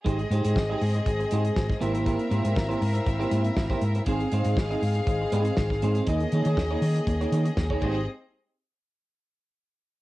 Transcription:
<<
  \new Staff \with { instrumentName = "String section" } { \time 4/4 \key aes \major \tempo 4 = 120 <c' aes' ees''>2.~ <c' aes' ees''>8 <c' bes' e''>8~ | <c' bes' e''>1 | <c' aes' f''>1 | <bes aes' ees''>2.~ <bes aes' ees''>8 <c' aes' ees''>8 |
r1 | }
  \new Staff \with { instrumentName = "Clean electric guitar" } { \time 4/4 \key aes \major <aes ees' g' c''>8 <aes ees' g' c''>16 <aes ees' g' c''>16 r16 <aes ees' g' ees''>8 r8. <aes ees' g' c''>8 r8 <bes e' g' c''>16 <bes e' g' c''>16 | <bes e' g' c''>8 <bes e' g' c''>16 <bes e' g' c''>16 r16 <bes e' g' c''>8 r8 <bes e' g' c''>16 <bes e' g' c''>16 r8 <bes e' g' c''>8 r16 | <c' ees' aes' c''>8 <c' ees' aes' c''>16 <c' ees' aes' c''>16 r16 <c' ees' aes' ees''>8 r8. <c' ees' aes' c''>8 r8 <c' ees' aes' c''>16 <c' ees' aes' c''>16 | <bes ees' aes' ees''>8 <bes ees' aes' des''>16 <bes ees' aes' des''>16 r16 <bes ees' aes' des''>8 r8 <bes ees' aes' des''>16 <bes ees' aes' des''>16 r8 <bes ees' aes' des''>16 <aes ees' g' c''>16 r16 |
r1 | }
  \new Staff \with { instrumentName = "French horn section" } { \time 4/4 \key aes \major << { <aes aes'>2.~ <aes aes'>8 <bes e'>8~ | <bes e'>1 | <aes aes'>1 | <ees aes'>2.~ <ees aes'>8 <aes g' c''>8 |
r1 | } \\ { c'1~ | c'1 | ees'1 | des'2.~ des'8 r8 |
r1 | } >> }
  \new Staff \with { instrumentName = "Fingered electric bass" } { \clef bass \time 4/4 \key aes \major aes,,8 aes,16 aes,16 aes,,8 aes,8 aes,,8 aes,8 aes,,8 aes,,8~ | aes,,8 aes,16 aes,16 aes,,8 aes,8 aes,,8 aes,8 aes,,8 aes,8 | aes,,8 aes,16 aes,16 aes,,8 aes,8 aes,,8 aes,8 aes,,8 aes,8 | ees,8 ees16 ees16 ees,8 ees8 ees,8 ees8 ees,8 aes,,8 |
r1 | }
  \new DrumStaff \with { instrumentName = "Drums" } \drummode { \time 4/4 <hh bd>16 hh16 hh16 hh16 <bd sn>8 hho16 hh16 <hh bd>16 hh16 hh16 hh16 <bd sn>16 <bd sn>16 hh16 hh16 | <hh bd>16 hh16 hh16 hh16 <bd sn>16 hh16 hho16 hh16 <hh bd>16 hh16 hh16 hh16 <bd sn>16 <hh bd sn>16 hh16 hh16 | <hh bd>16 hh16 hh16 hh16 <bd sn>16 hh16 hho16 hh16 <hh bd>8 hh16 hh16 <bd sn>16 <bd sn>16 hh16 hh16 | <hh bd>16 hh16 hh16 hh16 <bd sn>8 hho16 hh16 <hh bd>16 hh16 hh16 hh16 <bd sn>16 bd16 <cymc bd>8 |
r4 r4 r4 r4 | }
>>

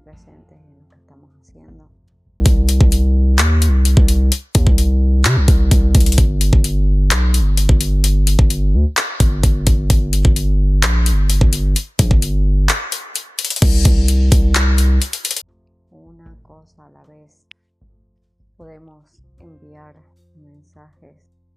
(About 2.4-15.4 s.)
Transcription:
<<
  \new Staff \with { instrumentName = "808-style bass" } { \clef bass \time 4/4 \key c \minor \tempo 4 = 129 c,8. c,4~ c,16 ees,8~ ees,32 c,8~ c,32 c,8. | r8 ees,16 c,4~ c,16 c16 c,16 c,8 c,8 c,8 | g,,8. g,,4~ g,,16 b,,8~ b,,32 g,,8~ g,,32 g,,8.~ | g,,8. g,,8. d,16 r8. g,,8 g,,8 g,,8 |
g,,8. g,,4~ g,,16 bes,,8~ bes,,32 g,,8~ g,,32 g,,8. | r8 bes,,16 g,,4~ g,,16 r2 | c,8 c,4 c,4. r4 | }
  \new DrumStaff \with { instrumentName = "Drums" } \drummode { \time 4/4 <hh bd>8 hh16 bd16 hh4 <hc hh>8 hh8 hh16 bd16 hh8 | hh8 <hh bd>16 bd16 hh4 <hc hh>8 <hh bd>8 <hh bd>8 <hh hho bd>32 hh32 hh32 hh32 | <hh bd>8 hh16 bd16 hh4 <hc hh>8 hh8 hh16 bd16 hh8 | hh8 hh16 bd16 hh4 <hc hh>8 <hh bd>8 <hh bd>8 <hh bd>8 |
<hh bd>8 hh16 bd16 hh4 <hc hh>8 hh8 hh16 bd16 hh8 | hh8 <hh bd>16 bd16 hh4 <hc hh>8 hh8 hh8 <hh hho>32 hh32 hh32 hh32 | <cymc hh bd>8 <hh bd>8 hh8 <hh bd>8 <hc hh>8 hh8 hh16 hh16 hh32 hh32 hh16 | }
>>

